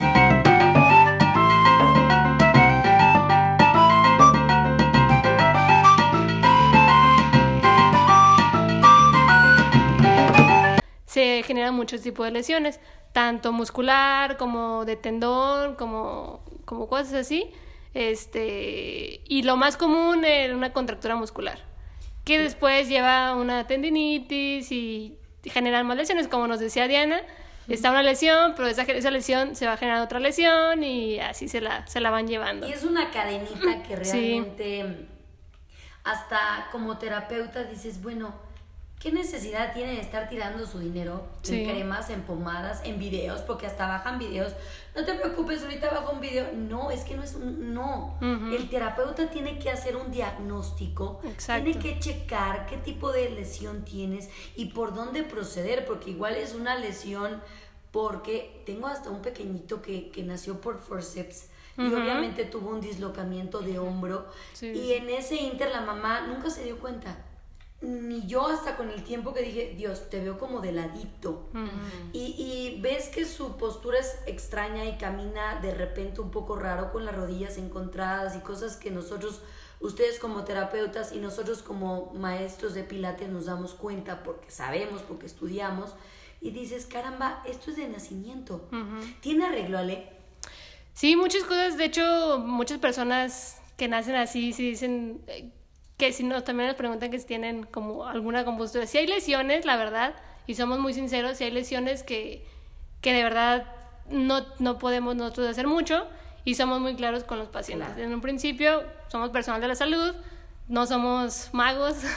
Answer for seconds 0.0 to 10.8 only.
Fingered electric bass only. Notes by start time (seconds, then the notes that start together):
0.15 C2
0.45 A1
0.60 G1
1.35 A1
1.79 D2
2.54 C2
2.84 A1
2.99 G1
3.74 A1
4.18 D2
4.93 C2
5.23 A1
5.38 G1
6.12 A1
6.58 D2
7.33 C2
7.63 A1
7.77 G1
8.53 A1
8.98 D2
9.73 C2
10.03 A1
10.18 G1